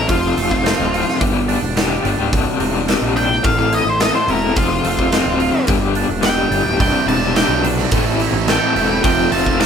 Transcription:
0.09 F1 F2 C3 F3 A3 C4 F4, kick, open hi-hat
0.37 F1 A3, open hi-hat
0.50 F3 A3 C4 F4, kick
0.64 F2 C3 F3 A3 C4 F4, snare, open hi-hat
0.79 D1
0.93 F3 A3 C4 F4, open hi-hat
1.07 muted overdriven electric guitar stroke, snare
1.20 G1 G2 D3 G3 B3 D4 G4, kick, open hi-hat
1.35 G3 B3 D4 G4
1.48 D4, open hi-hat
1.62 E1, muted overdriven electric guitar stroke
1.76 G2 D3 G3 B3 D4 G4, snare, open hi-hat
1.90 G3 B3 D4 G4
2.04 G1 G3 B3 D4 G4, open hi-hat
2.18 C#1 G3 B3 D4 G4
2.32 C1 C2 G2 C3 G3 D4, kick, open hi-hat
2.60 E1 C3, open hi-hat
2.73 C3 G3 D4
2.87 C2 G2 C3 G3 D4, snare, open hi-hat
3.02 A#1
3.15 G2 C3 G3 D4 G5, open hi-hat
3.30 muted overdriven electric guitar stroke
3.42 A1 A2 E3 A3 C4 E4 A4 F5, kick, open hi-hat
3.57 A3 C4 E4 A4 F5
3.73 E4 D#5, open hi-hat
3.85 A1, muted overdriven electric guitar stroke
3.90 C5
4.00 A2 E3 A3 C4 E4 A4 D#5, snare, open hi-hat
4.14 A3 C4 E4 A4 C5
4.28 E1 A3 C4 E4 A4 A#4, open hi-hat
4.42 A3 C4 E4 A4
4.56 F1 F2 C3 F3 A3 C4 F4, kick, open hi-hat
4.84 F1 A3, open hi-hat
4.99 F3 A3 C4 F4, kick
5.12 F2 C3 F3 A3 C4 F4, snare, open hi-hat
5.26 D1
5.40 F3 A3 C4 F4, open hi-hat
5.53 muted overdriven electric guitar stroke
5.66 G1 G2 D3 G3 B3 D4 G4, kick, open hi-hat
5.80 G3 B3 D4 G4
5.95 D4, open hi-hat
6.09 E1, muted overdriven electric guitar stroke
6.21 G2 D3 G3 B3 D4 G4, snare, open hi-hat
6.25 G5
6.35 G3 B3 D4 G4
6.50 G1 G3 B3 D4 G4, open hi-hat
6.64 D1 G3 B3 D4 G4
6.80 C1 C2 G2 C3 G3 D4 G5, kick, open hi-hat
7.06 E1 G2 C3 G3 A5, open hi-hat
7.10 D4
7.21 C3 G3 D4
7.35 C2 G2 C3 G3 D4 G5, snare, open hi-hat
7.48 B1 G3 D4
7.53 C3
7.63 G2 C3 G3 D4, muted overdriven electric guitar stroke, open hi-hat
7.77 G3 D4, muted overdriven electric guitar stroke, snare
7.82 C3
7.91 A1 A2 E3 A3 C4 E4 A4, kick, open hi-hat
8.04 A3 C4 E4 A4
8.20 A3 C4 E4 A4, open hi-hat
8.33 A1, muted overdriven electric guitar stroke
8.46 A2 E3 A3 C4 E4 A4, snare, open hi-hat
8.50 G5
8.61 A3 C4 E4 A4
8.75 E1 A3 C4 E4 A4, open hi-hat
8.89 A3 C4 E4 A4
9.03 F1 F2 C3 F3 A3 C4 F4 G5, kick, open hi-hat
9.31 F1 F3 A3 C4 F4 A5, open hi-hat
9.45 F3 A3 C4 F4, kick
9.59 F2 C3 F3 A3 C4 F4 A5, snare, open hi-hat

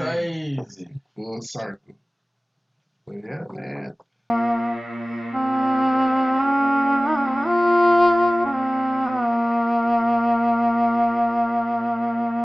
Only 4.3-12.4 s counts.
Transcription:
Already playing: A#2 A#3
5.33 C4
6.39 C#4
7.08 D#4
7.17 C#4
7.27 C4
7.36 C#4
7.46 F4
8.45 C#4
8.53 C4
9.08 A#3

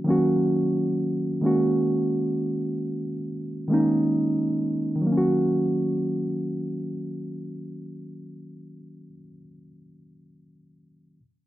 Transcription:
0.04 D#3 F#3 A#3
0.09 C#4 F#4
1.41 D#3 G#3 A#3 C#4
1.46 F#4
3.68 D#3 G#3 A#3
3.72 C#4 D#4
4.96 D#3
5.01 F#3
5.07 A#3
5.12 C#4
5.17 F#4

